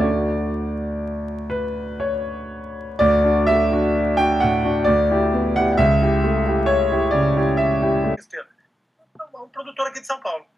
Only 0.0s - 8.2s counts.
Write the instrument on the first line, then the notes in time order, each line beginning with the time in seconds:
grand piano
Already playing: D2 A3
0.00 D4 F#4 D5
1.50 B4
2.00 C#5
2.99 D2 D5
3.24 D4 F#4
3.46 A3 E5
3.72 D4 F#4
4.17 D4 F#4 G5
4.40 A2 F#5
4.64 D4 F#4
4.84 D2 D5
5.10 E4 G4
5.33 B3
5.56 E4 G4 F#5
5.72 F#5
5.77 C#2 E5
6.02 E4 G4
6.24 A3
6.46 E4 G4
6.66 C#5
6.92 E4 G4
7.11 C#3 D5
7.37 E4 G4
7.57 E5
7.82 E4 G4
8.04 A3